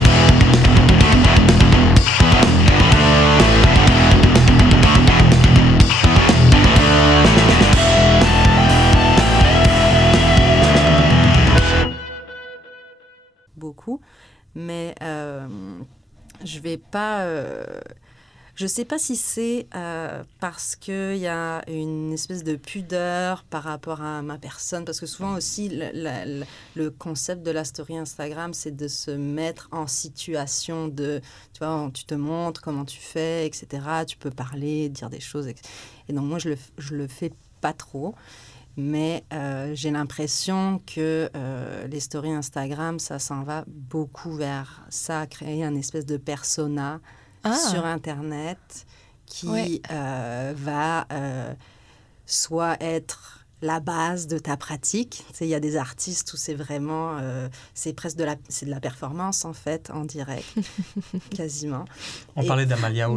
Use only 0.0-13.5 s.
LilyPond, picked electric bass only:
\new Staff \with { instrumentName = "Picked electric bass" } { \clef bass \time 4/4 \key e \minor \tempo 4 = 125 e,,8 e,,16 e,,8 e,,16 e,,16 e,,16 d,16 e,,16 e,,16 e,,8 e,,16 e,,8 | r8 e,16 e,,16 e,,8 g,,16 a,,16 d,4 a,,8 e,,16 g,,16 | e,,8 e,,16 e,,8 e,,16 e,,16 e,,16 d,16 e,,16 e,,16 e,,8 e,,16 e,,8 | r8 e,16 e,,16 e,,8 g,,16 a,,16 d,4 a,,8 e,,16 g,,16 |
e,,8 e,,8 e,,8 e,,8 e,,4 a,,8 e,,8 | e,,8 e,,8 e,,8 e,,8 d,4 e,8 b,,8 | e,,8 r2. r8 | }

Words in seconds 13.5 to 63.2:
beaucoup. Mais euh, je vais pas. euh, je sais pas si c'est euh, parce qu'il y a une espèce de pudeur par rapport à ma personne, parce que souvent aussi le, le- concept de la story Instagram, c'est de se mettre en situation de, tu vois, tu te montres comment tu fais, etc. Tu peux parler, dire des choses, et donc moi je le, je le fais pas trop. Mais euh, j'ai l'impression que euh, les stories Instagram, ça s'en va beaucoup vers ça, créer un espèce de persona Ah. sur Internet qui Ouais. euh, va euh, soit être la base de ta pratique. Il y a des artistes où c'est vraiment, euh, c'est presque de la, c'est de la performance en fait, en direct, quasiment. On Et- parlait d'Amalia Ullman.